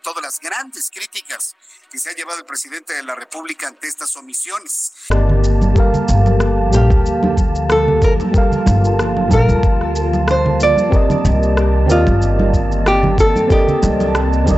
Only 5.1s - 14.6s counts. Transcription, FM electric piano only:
5.10 5.78 C4 medium
5.10 5.75 G4 medium
5.10 5.78 A#4 medium
5.10 5.77 D5 medium
5.10 5.78 D#5 medium
5.74 6.68 G3 medium
5.74 6.69 G4 medium
5.74 6.70 A4 medium
5.78 6.70 A#4 medium
5.78 6.71 F5 medium
6.70 8.30 G3 medium
6.70 8.30 G4 medium
6.70 8.31 A4 medium
6.75 8.32 A#3 medium
6.75 8.33 F5 medium
8.32 9.26 G3 medium
8.32 9.27 G4 medium
8.32 9.28 A4 medium
8.36 9.29 A#4 medium
8.36 9.29 F5 loud
9.28 10.87 G3 medium
9.28 10.88 G4 medium
9.28 10.89 A5 medium
9.33 10.90 A#4 medium
9.33 10.91 F5 medium
10.90 11.84 C4 medium
10.90 11.85 G4 medium
10.90 11.86 A#4 medium
10.94 11.87 D5 medium
10.94 11.87 D#5 medium
11.86 13.45 C4 medium
11.86 13.46 G4 medium
11.86 13.47 A#4 medium
11.91 13.48 D5 medium
11.91 13.49 D#5 medium
13.48 14.42 C4 medium
13.48 14.43 G4 medium
13.48 14.44 A#4 medium
13.52 14.45 D5 medium
13.52 14.45 D#5 medium
14.45 14.58 C4 medium
14.45 14.58 G4 medium
14.45 14.58 A#4 medium
14.49 14.58 D5 medium
14.49 14.58 D#5 medium

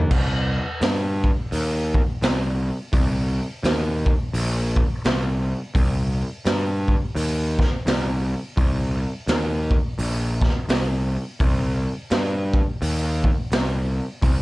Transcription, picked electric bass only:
0.11 0.57 C2 medium
0.81 1.28 G2 medium
1.52 1.99 D#2 medium
2.22 2.69 C2 medium
2.93 3.40 C2 loud
3.63 4.10 D#2 medium
4.33 4.80 A#1 medium
5.05 5.52 C2 medium
5.75 6.22 C2 medium
6.45 6.92 G2 medium
7.15 7.62 D#2 medium
7.86 8.33 C2 medium
8.57 9.04 C2 medium
9.27 9.74 D#2 medium
9.99 10.45 A#1 medium
10.69 11.16 C2 medium
11.40 11.87 C2 medium
12.11 12.58 G2 medium
12.82 13.28 D#2 medium
13.52 13.98 C2 medium
14.22 14.42 C2 medium

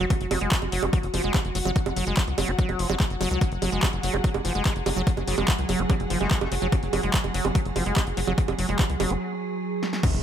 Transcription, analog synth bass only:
0.21 0.27 F#1 medium
0.31 0.38 F#1 loud
0.41 0.48 F#1 medium
0.62 0.69 F#1 medium
0.72 0.79 F#1 loud
0.83 0.89 F#1 medium
1.03 1.10 F#1 medium
1.14 1.20 F#1 medium
1.24 1.31 F#1 medium
1.45 1.51 F#1 medium
1.55 1.62 F#1 loud
1.65 1.72 F#1 loud
1.86 1.93 F#1 medium
1.97 2.03 F#1 medium
2.07 2.13 F#1 medium
2.28 2.34 C#2 medium
2.38 2.44 F#1 loud
2.48 2.55 F#1 medium
2.69 2.76 F#1 medium
2.79 2.86 F#1 loud
2.90 2.96 F#1 medium
3.10 3.17 F#1 medium
3.21 3.27 F#1 loud
3.31 3.38 C#2 loud
3.52 3.58 F#1 medium
3.62 3.69 F#1 medium
3.72 3.79 F#1 medium
3.93 4.00 F#1 medium
4.03 4.10 F#1 loud
4.14 4.20 F#1 medium
4.34 4.41 F#1 medium
4.45 4.51 F#1 loud
4.55 4.62 F#1 medium
4.76 4.82 F#1 medium
4.86 4.93 F#1 loud
4.96 5.03 F#1 loud
5.17 5.24 F#1 medium
5.28 5.34 F#1 medium
5.38 5.44 F#1 medium
5.59 5.65 C#2 medium
5.69 5.76 F#1 loud
5.79 5.86 F#1 medium
6.00 6.07 F#1 medium
6.10 6.17 F#1 medium
6.21 6.27 F#1 medium
6.41 6.48 F#1 medium
6.52 6.58 F#1 loud
6.62 6.69 F#1 medium
6.83 6.89 F#1 medium
6.93 7.00 F#1 medium
7.03 7.10 F#1 medium
7.24 7.31 F#1 medium
7.34 7.41 F#1 loud
7.45 7.51 F#1 medium
7.65 7.72 F#1 medium
7.76 7.82 F#1 loud
7.86 7.93 F#1 medium
8.07 8.13 F#1 medium
8.17 8.24 F#1 loud
8.28 8.34 F#1 medium
8.48 8.55 F#1 medium
8.59 8.65 F#1 medium
8.69 8.76 F#1 medium
8.90 8.96 C#2 medium
9.00 9.07 F#1 loud
9.10 9.17 F#1 medium
10.14 10.20 F#1 medium

